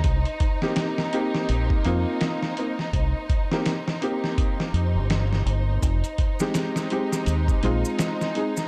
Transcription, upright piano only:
X:1
M:4/4
L:1/16
Q:"Swing 16ths" 1/4=83
K:Cphr
V:1 name="Upright piano"
z3 [B,CEG]3 [B,CEG]4 [B,CEF]4 [B,CEB] z | z3 [B,CEG] z2 [B,CEG]8- [B,CEG]2 | z3 [A,CEG]3 [A,CEG]4 [A,CEF]4 [A,CEA] z |]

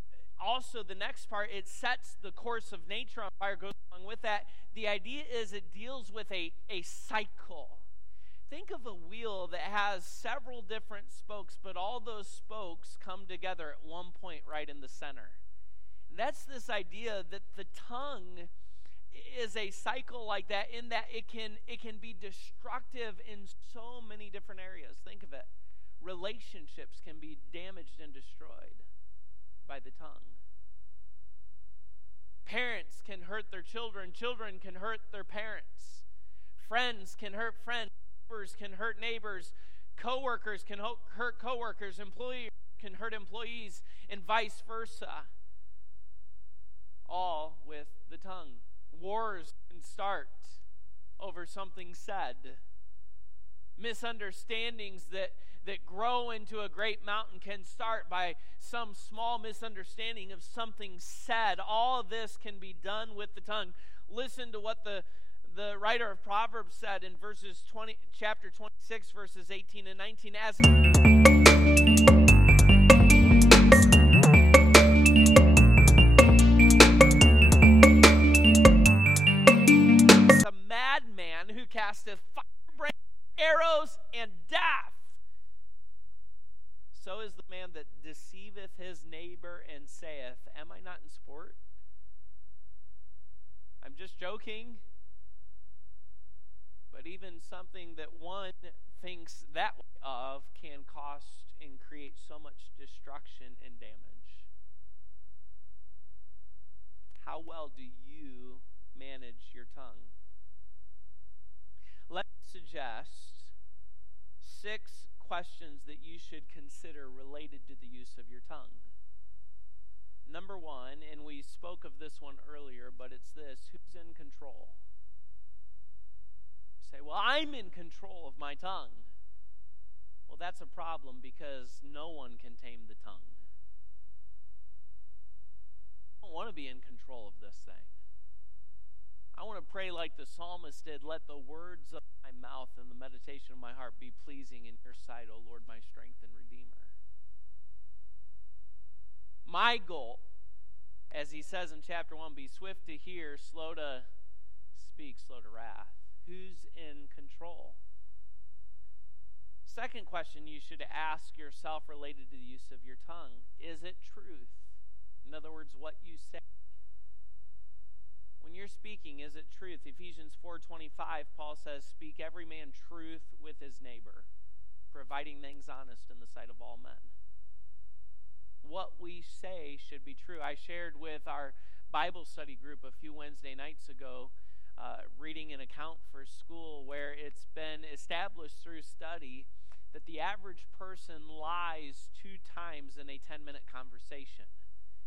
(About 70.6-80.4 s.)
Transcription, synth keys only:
X:1
M:4/4
L:1/8
Q:1/4=146
K:Dm
V:1 name="Synth keys" clef=bass
D, F, A, D d D A, F, | G,, D, G, B, D B, G, D, | D, F, A, D d D A, F, | B,, D, F, B, D B, F, D, |
D, F, A, D d D A, F, | G,, D, G, B, D B, G, D, |]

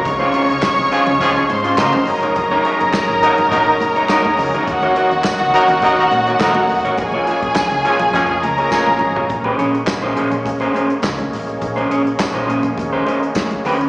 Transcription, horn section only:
X:1
M:4/4
L:1/16
Q:1/4=104
K:Bbm
V:1 name="Horn section"
z6 [F,DA] z [F,DA] [F,DA] z2 [G,EB]3 z | z6 [G,EB] z [G,EB] [G,EB] z2 [G,EB]3 z | z6 [G,EB] z [G,EB] [G,EB] z2 [G,EB]3 z | z6 [F,DA] z [F,DA] [F,DA] z2 [F,DA]3 z |
z16 | z16 |]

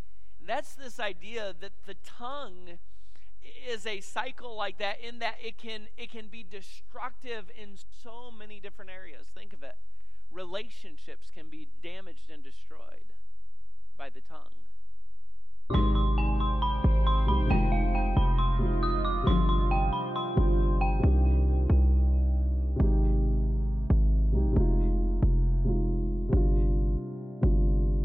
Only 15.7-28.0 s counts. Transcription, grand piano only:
X:1
M:4/4
L:1/8
Q:1/4=136
K:Cm
V:1 name="Grand piano"
[C,A,EG]6- [C,A,EG] [C,A,EG] | [C,A,EF]4- [C,A,EF] [C,A,EF]3 | [C,G,DF]4- [C,G,DF] [C,G,DF]3 | [C,E,DG]8 |
[C,A,EG]6- [C,A,EG] [C,A,EG] | [C,A,EF]4- [C,A,EF] [C,A,EF]3 | [C,G,DF]4- [C,G,DF] [C,G,DF]3 |]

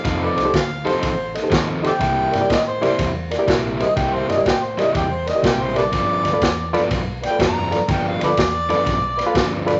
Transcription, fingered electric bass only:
X:1
M:4/4
L:1/8
Q:"Swing" 1/4=123
K:Cmix
V:1 name="Fingered electric bass" clef=bass
F,,, C,, D,,2 A,,,2 _E,,2 | C,, G,, A,,2 E,,2 B,,,2 | C,, G,, A,,2 E,,2 B,,,2 | G,,, D,, E,,2 =B,,,2 F,,,2 |
G,,, D,, E,,2 =B,,,2 D,,2 |]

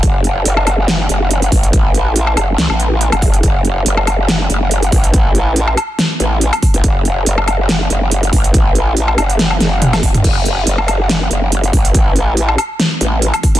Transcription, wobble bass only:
X:1
M:4/4
L:1/16
Q:"Swing 16ths" 1/4=141
K:F#m
V:1 name="Wobble bass" clef=bass
F,,,4 F,,,6 F,,,4 A,,,2- | A,,,6 F,,,2 C,, A,,,4 F,,,3 | F,,,4 F,,,6 F,,,4 A,,,2- | A,,,6 z4 A,,,3 z2 A,,, |
F,,,4 F,,,6 F,,,4 A,,,2- | A,,,6 F,,,4 F,,,4 E,,,2 | F,,,4 F,,,6 F,,,4 A,,,2- | A,,,6 z4 A,,,3 z2 A,,, |]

